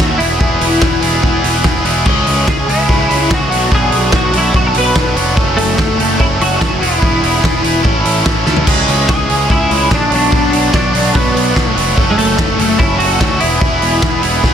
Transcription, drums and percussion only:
0.00 snare
0.20 open hi-hat
0.41 kick
0.61 open hi-hat
0.82 kick, snare
1.02 open hi-hat
1.23 kick
1.44 open hi-hat
1.64 kick, snare
1.85 open hi-hat
2.06 kick, crash
2.27 open hi-hat
2.48 kick, snare
2.69 open hi-hat
2.89 kick
3.11 open hi-hat
3.31 kick, snare
3.52 open hi-hat
3.72 kick
3.92 open hi-hat
4.12 kick, snare
4.33 open hi-hat
4.54 kick
4.74 open hi-hat
4.96 kick, snare
5.17 open hi-hat
5.37 kick
5.58 open hi-hat
5.78 kick, snare
6.00 open hi-hat
6.20 kick
6.41 open hi-hat
6.61 kick, snare
6.83 open hi-hat
7.02 kick
7.23 open hi-hat
7.44 kick, snare
7.64 open hi-hat
7.85 kick
8.05 open hi-hat
8.26 kick, snare
8.46 snare
8.57 floor tom
8.67 kick, crash
8.88 open hi-hat
9.09 kick, snare
9.29 open hi-hat
9.50 kick
9.71 open hi-hat
9.91 kick, snare
10.12 open hi-hat
10.32 kick
10.53 open hi-hat
10.74 kick, snare
10.95 open hi-hat
11.15 kick
11.37 open hi-hat
11.56 kick, snare
11.77 open hi-hat
11.97 kick
12.18 open hi-hat
12.39 kick, snare
12.59 open hi-hat
12.79 kick
13.00 open hi-hat
13.21 kick, snare
13.40 open hi-hat
13.61 kick
13.82 open hi-hat
14.02 kick, snare
14.23 open hi-hat
14.44 kick, snare

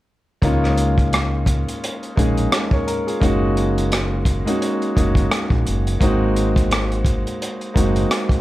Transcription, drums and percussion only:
0.42 kick, closed hi-hat
0.64 cross-stick
0.77 closed hi-hat
0.98 kick, closed hi-hat
1.13 cross-stick, closed hi-hat
1.46 kick, closed hi-hat
1.68 closed hi-hat
1.84 closed hi-hat
2.03 closed hi-hat
2.17 kick, closed hi-hat
2.37 closed hi-hat
2.52 cross-stick, closed hi-hat
2.71 kick
2.88 closed hi-hat
3.08 closed hi-hat
3.22 kick, closed hi-hat
3.57 closed hi-hat
3.78 closed hi-hat
3.92 cross-stick, closed hi-hat
4.25 kick, closed hi-hat
4.47 closed hi-hat
4.62 closed hi-hat
4.82 closed hi-hat
4.97 kick, closed hi-hat
5.15 kick, closed hi-hat
5.32 cross-stick, closed hi-hat
5.50 kick
5.67 closed hi-hat
5.87 closed hi-hat
6.01 kick, closed hi-hat
6.36 closed hi-hat
6.56 kick, closed hi-hat
6.71 cross-stick, closed hi-hat
6.92 closed hi-hat
7.05 kick, closed hi-hat
7.27 closed hi-hat
7.42 closed hi-hat
7.61 closed hi-hat
7.76 kick, closed hi-hat
7.96 closed hi-hat
8.11 cross-stick, closed hi-hat
8.29 kick, closed hi-hat

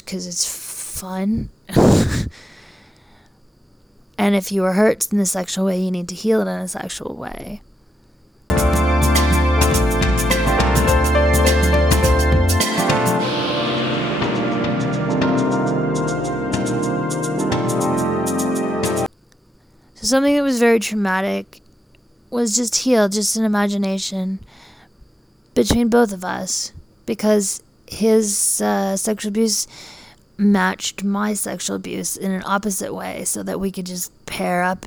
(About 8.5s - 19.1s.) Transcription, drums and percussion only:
8.57 kick, closed hi-hat, shaker
8.73 muted conga, shaker
9.02 closed hi-hat, low conga, shaker
9.15 cross-stick, closed hi-hat, shaker
9.31 muted conga, high conga, shaker
9.61 closed hi-hat, mid tom, shaker
9.71 kick, closed hi-hat, muted conga, shaker
9.91 shaker
10.01 kick, mid tom
10.17 closed hi-hat, shaker
10.30 cross-stick, closed hi-hat, muted conga, shaker
10.46 low conga, shaker
10.60 mid tom
10.75 closed hi-hat, muted conga, low conga, shaker
10.87 kick, closed hi-hat, shaker
11.04 closed hi-hat, shaker
11.33 closed hi-hat, muted conga, low conga, shaker
11.46 cross-stick, closed hi-hat, shaker
11.62 closed hi-hat, high conga, shaker
11.74 muted conga
11.90 kick, closed hi-hat, mid tom, shaker
12.03 kick, closed hi-hat, shaker
12.19 closed hi-hat, shaker
12.32 kick, muted conga, low conga
12.49 closed hi-hat, shaker
12.60 cross-stick, closed hi-hat, shaker
12.78 closed hi-hat, muted conga, shaker
12.89 mid tom, low conga
13.05 closed hi-hat, high conga, shaker
13.19 shaker
13.36 shaker
13.65 shaker
13.77 shaker
13.93 shaker
14.21 mid tom, shaker
14.35 shaker
14.51 shaker
14.64 mid tom
14.80 shaker
14.93 shaker
15.10 shaker
15.21 mid tom
15.38 shaker
15.51 shaker
15.67 shaker
15.95 shaker
16.08 shaker
16.24 shaker
16.53 mid tom, shaker
16.66 shaker
16.83 shaker
17.10 shaker
17.23 shaker
17.39 shaker
17.52 mid tom
17.69 shaker
17.81 shaker
17.98 shaker
18.27 shaker
18.39 shaker
18.55 shaker
18.83 mid tom, shaker
18.97 shaker

